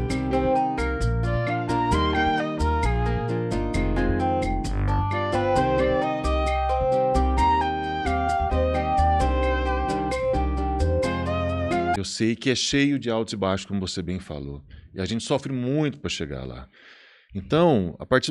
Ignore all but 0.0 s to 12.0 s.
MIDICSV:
0, 0, Header, 1, 7, 480
1, 0, Start_track
1, 0, Key_signature, -3, "minor"
1, 0, Tempo, 455235
1, 102, Time_signature, 4, 2, 24, 8
1, 12611, End_track
2, 0, Start_track
2, 0, Title_t, "Erhu"
2, 0, Program_c, 0, 110
2, 1321, Note_on_c, 0, 74, 75
2, 1573, Note_on_c, 0, 77, 75
2, 1589, Note_off_c, 0, 74, 0
2, 1792, Note_off_c, 0, 77, 0
2, 1798, Note_on_c, 0, 82, 86
2, 2052, Note_on_c, 0, 84, 100
2, 2068, Note_off_c, 0, 82, 0
2, 2267, Note_off_c, 0, 84, 0
2, 2274, Note_on_c, 0, 79, 99
2, 2528, Note_on_c, 0, 75, 83
2, 2544, Note_off_c, 0, 79, 0
2, 2741, Note_off_c, 0, 75, 0
2, 2747, Note_on_c, 0, 70, 84
2, 3006, Note_on_c, 0, 68, 74
2, 3021, Note_off_c, 0, 70, 0
2, 3474, Note_off_c, 0, 68, 0
2, 5412, Note_on_c, 0, 74, 79
2, 5636, Note_on_c, 0, 71, 86
2, 5652, Note_off_c, 0, 74, 0
2, 5889, Note_on_c, 0, 72, 82
2, 5905, Note_off_c, 0, 71, 0
2, 6111, Note_on_c, 0, 74, 83
2, 6126, Note_off_c, 0, 72, 0
2, 6362, Note_on_c, 0, 75, 86
2, 6378, Note_off_c, 0, 74, 0
2, 6576, Note_off_c, 0, 75, 0
2, 6582, Note_on_c, 0, 75, 81
2, 7027, Note_off_c, 0, 75, 0
2, 7782, Note_on_c, 0, 82, 105
2, 8025, Note_on_c, 0, 79, 90
2, 8041, Note_off_c, 0, 82, 0
2, 8511, Note_on_c, 0, 77, 96
2, 8527, Note_off_c, 0, 79, 0
2, 8980, Note_off_c, 0, 77, 0
2, 8986, Note_on_c, 0, 75, 77
2, 9470, Note_on_c, 0, 74, 77
2, 9485, Note_off_c, 0, 75, 0
2, 9713, Note_on_c, 0, 72, 88
2, 9729, Note_off_c, 0, 74, 0
2, 10668, Note_off_c, 0, 72, 0
2, 11629, Note_on_c, 0, 72, 94
2, 11850, Note_off_c, 0, 72, 0
2, 11875, Note_on_c, 0, 75, 93
2, 12353, Note_on_c, 0, 77, 98
2, 12369, Note_off_c, 0, 75, 0
2, 12606, Note_off_c, 0, 77, 0
2, 12611, End_track
3, 0, Start_track
3, 0, Title_t, "Cuban tres"
3, 0, Program_c, 1, 25
3, 0, Note_on_c, 1, 67, 61
3, 327, Note_off_c, 1, 67, 0
3, 346, Note_on_c, 1, 60, 93
3, 577, Note_off_c, 1, 60, 0
3, 584, Note_on_c, 1, 63, 68
3, 816, Note_off_c, 1, 63, 0
3, 820, Note_on_c, 1, 58, 80
3, 1287, Note_off_c, 1, 58, 0
3, 1300, Note_on_c, 1, 65, 76
3, 1767, Note_off_c, 1, 65, 0
3, 1782, Note_on_c, 1, 58, 74
3, 2007, Note_off_c, 1, 58, 0
3, 2019, Note_on_c, 1, 58, 72
3, 2487, Note_off_c, 1, 58, 0
3, 2505, Note_on_c, 1, 63, 76
3, 2737, Note_off_c, 1, 63, 0
3, 2743, Note_on_c, 1, 65, 71
3, 3209, Note_off_c, 1, 65, 0
3, 3224, Note_on_c, 1, 58, 77
3, 3689, Note_off_c, 1, 58, 0
3, 3705, Note_on_c, 1, 63, 74
3, 4170, Note_off_c, 1, 63, 0
3, 4178, Note_on_c, 1, 56, 90
3, 4413, Note_off_c, 1, 56, 0
3, 4426, Note_on_c, 1, 60, 70
3, 4657, Note_off_c, 1, 60, 0
3, 5141, Note_on_c, 1, 62, 70
3, 5607, Note_off_c, 1, 62, 0
3, 5619, Note_on_c, 1, 60, 83
3, 5845, Note_off_c, 1, 60, 0
3, 5857, Note_on_c, 1, 60, 70
3, 6324, Note_off_c, 1, 60, 0
3, 6343, Note_on_c, 1, 63, 73
3, 6574, Note_off_c, 1, 63, 0
3, 6580, Note_on_c, 1, 67, 81
3, 7045, Note_off_c, 1, 67, 0
3, 7057, Note_on_c, 1, 60, 81
3, 7524, Note_off_c, 1, 60, 0
3, 7543, Note_on_c, 1, 67, 72
3, 7765, Note_off_c, 1, 67, 0
3, 7778, Note_on_c, 1, 67, 56
3, 8011, Note_off_c, 1, 67, 0
3, 8017, Note_on_c, 1, 63, 67
3, 8484, Note_off_c, 1, 63, 0
3, 8500, Note_on_c, 1, 67, 65
3, 8966, Note_off_c, 1, 67, 0
3, 8976, Note_on_c, 1, 72, 62
3, 9211, Note_off_c, 1, 72, 0
3, 9217, Note_on_c, 1, 67, 67
3, 9685, Note_off_c, 1, 67, 0
3, 9698, Note_on_c, 1, 60, 65
3, 10166, Note_off_c, 1, 60, 0
3, 10179, Note_on_c, 1, 67, 67
3, 10646, Note_off_c, 1, 67, 0
3, 10664, Note_on_c, 1, 60, 80
3, 10896, Note_off_c, 1, 60, 0
3, 10907, Note_on_c, 1, 67, 69
3, 11371, Note_off_c, 1, 67, 0
3, 11388, Note_on_c, 1, 72, 68
3, 11619, Note_off_c, 1, 72, 0
3, 11631, Note_on_c, 1, 68, 59
3, 11861, Note_off_c, 1, 68, 0
3, 11869, Note_on_c, 1, 65, 64
3, 12333, Note_off_c, 1, 65, 0
3, 12344, Note_on_c, 1, 68, 64
3, 12611, Note_off_c, 1, 68, 0
3, 12611, End_track
4, 0, Start_track
4, 0, Title_t, "Nylon-string guitar"
4, 0, Program_c, 2, 24
4, 88, Note_on_c, 2, 48, 69
4, 97, Note_on_c, 2, 51, 69
4, 100, Note_on_c, 2, 55, 69
4, 107, Note_on_c, 2, 60, 74
4, 110, Note_on_c, 2, 67, 71
4, 315, Note_off_c, 2, 67, 0
4, 325, Note_off_c, 2, 48, 0
4, 325, Note_off_c, 2, 60, 0
4, 327, Note_on_c, 2, 67, 66
4, 330, Note_off_c, 2, 51, 0
4, 331, Note_off_c, 2, 55, 0
4, 337, Note_on_c, 2, 60, 64
4, 346, Note_on_c, 2, 55, 61
4, 354, Note_on_c, 2, 51, 60
4, 1046, Note_off_c, 2, 67, 0
4, 1051, Note_off_c, 2, 60, 0
4, 1053, Note_off_c, 2, 51, 0
4, 1054, Note_off_c, 2, 55, 0
4, 1540, Note_on_c, 2, 53, 53
4, 1547, Note_on_c, 2, 58, 58
4, 1554, Note_on_c, 2, 62, 59
4, 1563, Note_on_c, 2, 65, 59
4, 1768, Note_off_c, 2, 65, 0
4, 1772, Note_off_c, 2, 53, 0
4, 1776, Note_off_c, 2, 58, 0
4, 1779, Note_off_c, 2, 62, 0
4, 1781, Note_on_c, 2, 65, 56
4, 1796, Note_on_c, 2, 62, 65
4, 1803, Note_on_c, 2, 58, 53
4, 2013, Note_off_c, 2, 65, 0
4, 2020, Note_off_c, 2, 62, 0
4, 2020, Note_on_c, 2, 51, 76
4, 2022, Note_off_c, 2, 58, 0
4, 2028, Note_on_c, 2, 55, 81
4, 2034, Note_on_c, 2, 58, 77
4, 2040, Note_on_c, 2, 63, 79
4, 2042, Note_on_c, 2, 67, 83
4, 2252, Note_off_c, 2, 51, 0
4, 2255, Note_off_c, 2, 67, 0
4, 2256, Note_off_c, 2, 55, 0
4, 2259, Note_off_c, 2, 58, 0
4, 2262, Note_off_c, 2, 63, 0
4, 2268, Note_on_c, 2, 67, 67
4, 2278, Note_on_c, 2, 63, 67
4, 2287, Note_on_c, 2, 58, 67
4, 2295, Note_on_c, 2, 55, 61
4, 2976, Note_off_c, 2, 58, 0
4, 2976, Note_off_c, 2, 67, 0
4, 2981, Note_off_c, 2, 63, 0
4, 2982, Note_off_c, 2, 55, 0
4, 3462, Note_on_c, 2, 53, 50
4, 3469, Note_on_c, 2, 58, 61
4, 3477, Note_on_c, 2, 62, 60
4, 3484, Note_on_c, 2, 65, 64
4, 3693, Note_off_c, 2, 53, 0
4, 3696, Note_off_c, 2, 58, 0
4, 3698, Note_off_c, 2, 65, 0
4, 3701, Note_off_c, 2, 62, 0
4, 3710, Note_on_c, 2, 65, 65
4, 3717, Note_on_c, 2, 62, 64
4, 3726, Note_on_c, 2, 58, 56
4, 3937, Note_off_c, 2, 65, 0
4, 3940, Note_off_c, 2, 62, 0
4, 3945, Note_off_c, 2, 58, 0
4, 3949, Note_on_c, 2, 48, 63
4, 3950, Note_on_c, 2, 51, 74
4, 3959, Note_on_c, 2, 56, 85
4, 3961, Note_on_c, 2, 60, 72
4, 3966, Note_on_c, 2, 65, 82
4, 4171, Note_off_c, 2, 65, 0
4, 4176, Note_off_c, 2, 48, 0
4, 4177, Note_off_c, 2, 51, 0
4, 4178, Note_off_c, 2, 60, 0
4, 4181, Note_off_c, 2, 56, 0
4, 4183, Note_on_c, 2, 65, 77
4, 4191, Note_on_c, 2, 60, 71
4, 4195, Note_on_c, 2, 56, 59
4, 4201, Note_on_c, 2, 51, 59
4, 4893, Note_off_c, 2, 65, 0
4, 4896, Note_off_c, 2, 60, 0
4, 4898, Note_off_c, 2, 56, 0
4, 4901, Note_off_c, 2, 51, 0
4, 5384, Note_on_c, 2, 55, 60
4, 5394, Note_on_c, 2, 59, 55
4, 5406, Note_on_c, 2, 65, 68
4, 5602, Note_off_c, 2, 65, 0
4, 5613, Note_off_c, 2, 55, 0
4, 5615, Note_on_c, 2, 65, 68
4, 5618, Note_off_c, 2, 59, 0
4, 5635, Note_on_c, 2, 59, 55
4, 5848, Note_off_c, 2, 65, 0
4, 5857, Note_on_c, 2, 48, 77
4, 5858, Note_off_c, 2, 59, 0
4, 5865, Note_on_c, 2, 51, 81
4, 5869, Note_on_c, 2, 55, 73
4, 5874, Note_on_c, 2, 60, 78
4, 5880, Note_on_c, 2, 67, 76
4, 6080, Note_off_c, 2, 67, 0
4, 6089, Note_off_c, 2, 48, 0
4, 6092, Note_on_c, 2, 67, 78
4, 6093, Note_off_c, 2, 51, 0
4, 6094, Note_off_c, 2, 60, 0
4, 6095, Note_off_c, 2, 55, 0
4, 6107, Note_on_c, 2, 60, 67
4, 6109, Note_on_c, 2, 55, 62
4, 6121, Note_on_c, 2, 51, 56
4, 6799, Note_off_c, 2, 51, 0
4, 6801, Note_off_c, 2, 55, 0
4, 6801, Note_off_c, 2, 60, 0
4, 6806, Note_off_c, 2, 67, 0
4, 7286, Note_on_c, 2, 51, 52
4, 7297, Note_on_c, 2, 55, 56
4, 7303, Note_on_c, 2, 60, 55
4, 7312, Note_on_c, 2, 67, 71
4, 7522, Note_off_c, 2, 67, 0
4, 7523, Note_off_c, 2, 51, 0
4, 7529, Note_off_c, 2, 55, 0
4, 7531, Note_off_c, 2, 60, 0
4, 7535, Note_on_c, 2, 67, 57
4, 7542, Note_on_c, 2, 60, 67
4, 7543, Note_on_c, 2, 55, 65
4, 7550, Note_on_c, 2, 51, 51
4, 7756, Note_off_c, 2, 51, 0
4, 7765, Note_off_c, 2, 55, 0
4, 7768, Note_off_c, 2, 67, 0
4, 7768, Note_on_c, 2, 51, 71
4, 7771, Note_off_c, 2, 60, 0
4, 7777, Note_on_c, 2, 55, 64
4, 7786, Note_on_c, 2, 60, 74
4, 7793, Note_on_c, 2, 67, 76
4, 8484, Note_off_c, 2, 51, 0
4, 8487, Note_off_c, 2, 67, 0
4, 8492, Note_on_c, 2, 67, 69
4, 8498, Note_off_c, 2, 60, 0
4, 8502, Note_on_c, 2, 60, 56
4, 8507, Note_off_c, 2, 55, 0
4, 8511, Note_on_c, 2, 55, 52
4, 8726, Note_off_c, 2, 67, 0
4, 8731, Note_off_c, 2, 60, 0
4, 8732, Note_off_c, 2, 55, 0
4, 8983, Note_on_c, 2, 67, 53
4, 8995, Note_on_c, 2, 60, 54
4, 9001, Note_on_c, 2, 55, 45
4, 9212, Note_off_c, 2, 55, 0
4, 9212, Note_off_c, 2, 67, 0
4, 9218, Note_off_c, 2, 60, 0
4, 9218, Note_on_c, 2, 51, 47
4, 9225, Note_on_c, 2, 55, 62
4, 9235, Note_on_c, 2, 60, 53
4, 9240, Note_on_c, 2, 67, 54
4, 9690, Note_off_c, 2, 51, 0
4, 9694, Note_off_c, 2, 55, 0
4, 9699, Note_off_c, 2, 60, 0
4, 9701, Note_off_c, 2, 67, 0
4, 9709, Note_on_c, 2, 48, 65
4, 9715, Note_on_c, 2, 51, 67
4, 9716, Note_on_c, 2, 55, 69
4, 9723, Note_on_c, 2, 62, 69
4, 9728, Note_on_c, 2, 67, 82
4, 10410, Note_off_c, 2, 67, 0
4, 10416, Note_off_c, 2, 48, 0
4, 10416, Note_off_c, 2, 62, 0
4, 10420, Note_off_c, 2, 51, 0
4, 10420, Note_off_c, 2, 55, 0
4, 10422, Note_on_c, 2, 67, 64
4, 10428, Note_on_c, 2, 62, 62
4, 10439, Note_on_c, 2, 55, 65
4, 10443, Note_on_c, 2, 51, 56
4, 10645, Note_off_c, 2, 51, 0
4, 10647, Note_off_c, 2, 62, 0
4, 10649, Note_off_c, 2, 55, 0
4, 10653, Note_off_c, 2, 67, 0
4, 10896, Note_on_c, 2, 67, 64
4, 10901, Note_on_c, 2, 62, 59
4, 10911, Note_on_c, 2, 55, 53
4, 10913, Note_on_c, 2, 51, 51
4, 11130, Note_off_c, 2, 51, 0
4, 11130, Note_off_c, 2, 67, 0
4, 11133, Note_off_c, 2, 62, 0
4, 11137, Note_off_c, 2, 55, 0
4, 11142, Note_on_c, 2, 51, 56
4, 11152, Note_on_c, 2, 55, 54
4, 11157, Note_on_c, 2, 62, 57
4, 11163, Note_on_c, 2, 67, 61
4, 11614, Note_off_c, 2, 51, 0
4, 11619, Note_off_c, 2, 55, 0
4, 11621, Note_off_c, 2, 62, 0
4, 11624, Note_off_c, 2, 67, 0
4, 11632, Note_on_c, 2, 48, 63
4, 11638, Note_on_c, 2, 53, 81
4, 11641, Note_on_c, 2, 56, 72
4, 11645, Note_on_c, 2, 60, 72
4, 11649, Note_on_c, 2, 65, 75
4, 12339, Note_off_c, 2, 48, 0
4, 12339, Note_off_c, 2, 60, 0
4, 12340, Note_off_c, 2, 65, 0
4, 12344, Note_off_c, 2, 56, 0
4, 12345, Note_on_c, 2, 65, 76
4, 12352, Note_on_c, 2, 60, 63
4, 12361, Note_on_c, 2, 56, 59
4, 12364, Note_off_c, 2, 53, 0
4, 12368, Note_on_c, 2, 53, 51
4, 12568, Note_off_c, 2, 53, 0
4, 12575, Note_off_c, 2, 56, 0
4, 12576, Note_off_c, 2, 65, 0
4, 12577, Note_off_c, 2, 60, 0
4, 12611, End_track
5, 0, Start_track
5, 0, Title_t, "Upright bass"
5, 0, Program_c, 3, 32
5, 103, Note_on_c, 3, 36, 89
5, 445, Note_off_c, 3, 36, 0
5, 464, Note_on_c, 3, 48, 74
5, 806, Note_off_c, 3, 48, 0
5, 821, Note_on_c, 3, 36, 78
5, 1050, Note_off_c, 3, 36, 0
5, 1063, Note_on_c, 3, 34, 100
5, 1405, Note_off_c, 3, 34, 0
5, 1416, Note_on_c, 3, 46, 78
5, 1762, Note_off_c, 3, 46, 0
5, 1777, Note_on_c, 3, 34, 84
5, 2008, Note_off_c, 3, 34, 0
5, 2016, Note_on_c, 3, 39, 99
5, 2362, Note_off_c, 3, 39, 0
5, 2385, Note_on_c, 3, 51, 78
5, 2726, Note_off_c, 3, 51, 0
5, 2738, Note_on_c, 3, 39, 79
5, 2969, Note_off_c, 3, 39, 0
5, 2982, Note_on_c, 3, 34, 98
5, 3325, Note_off_c, 3, 34, 0
5, 3341, Note_on_c, 3, 46, 79
5, 3684, Note_off_c, 3, 46, 0
5, 3703, Note_on_c, 3, 31, 90
5, 3931, Note_off_c, 3, 31, 0
5, 3944, Note_on_c, 3, 29, 89
5, 4285, Note_off_c, 3, 29, 0
5, 4303, Note_on_c, 3, 41, 71
5, 4645, Note_off_c, 3, 41, 0
5, 4659, Note_on_c, 3, 29, 89
5, 4889, Note_off_c, 3, 29, 0
5, 4896, Note_on_c, 3, 31, 110
5, 5241, Note_off_c, 3, 31, 0
5, 5256, Note_on_c, 3, 43, 76
5, 5600, Note_off_c, 3, 43, 0
5, 5620, Note_on_c, 3, 31, 93
5, 5848, Note_off_c, 3, 31, 0
5, 5858, Note_on_c, 3, 36, 93
5, 6201, Note_off_c, 3, 36, 0
5, 6220, Note_on_c, 3, 48, 68
5, 6562, Note_off_c, 3, 48, 0
5, 6576, Note_on_c, 3, 36, 86
5, 7148, Note_off_c, 3, 36, 0
5, 7178, Note_on_c, 3, 48, 86
5, 7521, Note_off_c, 3, 48, 0
5, 7535, Note_on_c, 3, 36, 99
5, 7765, Note_off_c, 3, 36, 0
5, 7783, Note_on_c, 3, 39, 101
5, 8466, Note_off_c, 3, 39, 0
5, 8498, Note_on_c, 3, 39, 64
5, 8841, Note_off_c, 3, 39, 0
5, 8856, Note_on_c, 3, 39, 79
5, 8972, Note_off_c, 3, 39, 0
5, 8978, Note_on_c, 3, 39, 90
5, 9435, Note_off_c, 3, 39, 0
5, 9468, Note_on_c, 3, 39, 84
5, 9693, Note_off_c, 3, 39, 0
5, 9704, Note_on_c, 3, 36, 99
5, 10387, Note_off_c, 3, 36, 0
5, 10423, Note_on_c, 3, 36, 78
5, 10765, Note_off_c, 3, 36, 0
5, 10785, Note_on_c, 3, 36, 75
5, 10898, Note_off_c, 3, 36, 0
5, 10906, Note_on_c, 3, 36, 87
5, 11361, Note_off_c, 3, 36, 0
5, 11390, Note_on_c, 3, 40, 91
5, 11615, Note_off_c, 3, 40, 0
5, 11632, Note_on_c, 3, 41, 98
5, 12313, Note_off_c, 3, 41, 0
5, 12346, Note_on_c, 3, 41, 73
5, 12611, Note_off_c, 3, 41, 0
5, 12611, End_track
6, 0, Start_track
6, 0, Title_t, "Muted nylon-string guitar strokes"
6, 1057, Note_on_c, 9, 29, 61
6, 1163, Note_off_c, 9, 29, 0
6, 2986, Note_on_c, 9, 29, 63
6, 3092, Note_off_c, 9, 29, 0
6, 4909, Note_on_c, 9, 29, 64
6, 5015, Note_off_c, 9, 29, 0
6, 6805, Note_on_c, 9, 29, 59
6, 6911, Note_off_c, 9, 29, 0
6, 8737, Note_on_c, 9, 29, 58
6, 8842, Note_off_c, 9, 29, 0
6, 10652, Note_on_c, 9, 29, 58
6, 10758, Note_off_c, 9, 29, 0
6, 12611, End_track
7, 0, Start_track
7, 0, Title_t, "Drums"
7, 104, Note_on_c, 9, 75, 63
7, 108, Note_on_c, 9, 70, 82
7, 210, Note_off_c, 9, 75, 0
7, 213, Note_off_c, 9, 70, 0
7, 352, Note_on_c, 9, 70, 28
7, 457, Note_off_c, 9, 70, 0
7, 592, Note_on_c, 9, 70, 24
7, 698, Note_off_c, 9, 70, 0
7, 829, Note_on_c, 9, 75, 67
7, 835, Note_on_c, 9, 70, 70
7, 934, Note_off_c, 9, 75, 0
7, 941, Note_off_c, 9, 70, 0
7, 1072, Note_on_c, 9, 70, 70
7, 1177, Note_off_c, 9, 70, 0
7, 1312, Note_on_c, 9, 70, 28
7, 1418, Note_off_c, 9, 70, 0
7, 1547, Note_on_c, 9, 75, 73
7, 1550, Note_on_c, 9, 70, 32
7, 1653, Note_off_c, 9, 75, 0
7, 1655, Note_off_c, 9, 70, 0
7, 1787, Note_on_c, 9, 70, 75
7, 1892, Note_off_c, 9, 70, 0
7, 2023, Note_on_c, 9, 70, 95
7, 2128, Note_off_c, 9, 70, 0
7, 2263, Note_on_c, 9, 70, 31
7, 2266, Note_on_c, 9, 75, 73
7, 2369, Note_off_c, 9, 70, 0
7, 2371, Note_off_c, 9, 75, 0
7, 2503, Note_on_c, 9, 70, 28
7, 2608, Note_off_c, 9, 70, 0
7, 2740, Note_on_c, 9, 70, 79
7, 2846, Note_off_c, 9, 70, 0
7, 2981, Note_on_c, 9, 70, 74
7, 2984, Note_on_c, 9, 75, 75
7, 3087, Note_off_c, 9, 70, 0
7, 3090, Note_off_c, 9, 75, 0
7, 3223, Note_on_c, 9, 70, 27
7, 3329, Note_off_c, 9, 70, 0
7, 3464, Note_on_c, 9, 70, 31
7, 3569, Note_off_c, 9, 70, 0
7, 3704, Note_on_c, 9, 70, 72
7, 3810, Note_off_c, 9, 70, 0
7, 3943, Note_on_c, 9, 70, 92
7, 3946, Note_on_c, 9, 75, 73
7, 4049, Note_off_c, 9, 70, 0
7, 4051, Note_off_c, 9, 75, 0
7, 4190, Note_on_c, 9, 70, 31
7, 4295, Note_off_c, 9, 70, 0
7, 4426, Note_on_c, 9, 70, 27
7, 4531, Note_off_c, 9, 70, 0
7, 4664, Note_on_c, 9, 70, 67
7, 4666, Note_on_c, 9, 75, 62
7, 4770, Note_off_c, 9, 70, 0
7, 4772, Note_off_c, 9, 75, 0
7, 4901, Note_on_c, 9, 70, 86
7, 5006, Note_off_c, 9, 70, 0
7, 5145, Note_on_c, 9, 70, 29
7, 5251, Note_off_c, 9, 70, 0
7, 5386, Note_on_c, 9, 70, 31
7, 5389, Note_on_c, 9, 75, 69
7, 5492, Note_off_c, 9, 70, 0
7, 5494, Note_off_c, 9, 75, 0
7, 5617, Note_on_c, 9, 70, 65
7, 5722, Note_off_c, 9, 70, 0
7, 5863, Note_on_c, 9, 70, 84
7, 5968, Note_off_c, 9, 70, 0
7, 6099, Note_on_c, 9, 70, 31
7, 6106, Note_on_c, 9, 75, 67
7, 6205, Note_off_c, 9, 70, 0
7, 6212, Note_off_c, 9, 75, 0
7, 6345, Note_on_c, 9, 70, 28
7, 6450, Note_off_c, 9, 70, 0
7, 6584, Note_on_c, 9, 70, 75
7, 6690, Note_off_c, 9, 70, 0
7, 6817, Note_on_c, 9, 70, 75
7, 6830, Note_on_c, 9, 75, 75
7, 6923, Note_off_c, 9, 70, 0
7, 6936, Note_off_c, 9, 75, 0
7, 7061, Note_on_c, 9, 70, 28
7, 7167, Note_off_c, 9, 70, 0
7, 7300, Note_on_c, 9, 70, 35
7, 7405, Note_off_c, 9, 70, 0
7, 7540, Note_on_c, 9, 70, 72
7, 7646, Note_off_c, 9, 70, 0
7, 7782, Note_on_c, 9, 75, 66
7, 7783, Note_on_c, 9, 70, 86
7, 7888, Note_off_c, 9, 70, 0
7, 7888, Note_off_c, 9, 75, 0
7, 8026, Note_on_c, 9, 70, 27
7, 8132, Note_off_c, 9, 70, 0
7, 8262, Note_on_c, 9, 70, 25
7, 8368, Note_off_c, 9, 70, 0
7, 8503, Note_on_c, 9, 75, 64
7, 8507, Note_on_c, 9, 70, 68
7, 8609, Note_off_c, 9, 75, 0
7, 8613, Note_off_c, 9, 70, 0
7, 8746, Note_on_c, 9, 70, 79
7, 8851, Note_off_c, 9, 70, 0
7, 8985, Note_on_c, 9, 70, 27
7, 9090, Note_off_c, 9, 70, 0
7, 9224, Note_on_c, 9, 70, 31
7, 9225, Note_on_c, 9, 75, 59
7, 9329, Note_off_c, 9, 70, 0
7, 9330, Note_off_c, 9, 75, 0
7, 9466, Note_on_c, 9, 70, 72
7, 9572, Note_off_c, 9, 70, 0
7, 9703, Note_on_c, 9, 70, 77
7, 9809, Note_off_c, 9, 70, 0
7, 9944, Note_on_c, 9, 75, 61
7, 9945, Note_on_c, 9, 70, 28
7, 10049, Note_off_c, 9, 75, 0
7, 10051, Note_off_c, 9, 70, 0
7, 10188, Note_on_c, 9, 70, 24
7, 10293, Note_off_c, 9, 70, 0
7, 10432, Note_on_c, 9, 70, 78
7, 10537, Note_off_c, 9, 70, 0
7, 10664, Note_on_c, 9, 75, 67
7, 10670, Note_on_c, 9, 70, 74
7, 10770, Note_off_c, 9, 75, 0
7, 10776, Note_off_c, 9, 70, 0
7, 10907, Note_on_c, 9, 70, 28
7, 11012, Note_off_c, 9, 70, 0
7, 11146, Note_on_c, 9, 70, 29
7, 11252, Note_off_c, 9, 70, 0
7, 11384, Note_on_c, 9, 70, 68
7, 11490, Note_off_c, 9, 70, 0
7, 11628, Note_on_c, 9, 75, 66
7, 11631, Note_on_c, 9, 70, 82
7, 11733, Note_off_c, 9, 75, 0
7, 11736, Note_off_c, 9, 70, 0
7, 11870, Note_on_c, 9, 70, 30
7, 11975, Note_off_c, 9, 70, 0
7, 12113, Note_on_c, 9, 70, 26
7, 12219, Note_off_c, 9, 70, 0
7, 12352, Note_on_c, 9, 70, 70
7, 12352, Note_on_c, 9, 75, 62
7, 12457, Note_off_c, 9, 70, 0
7, 12457, Note_off_c, 9, 75, 0
7, 12611, End_track
0, 0, End_of_file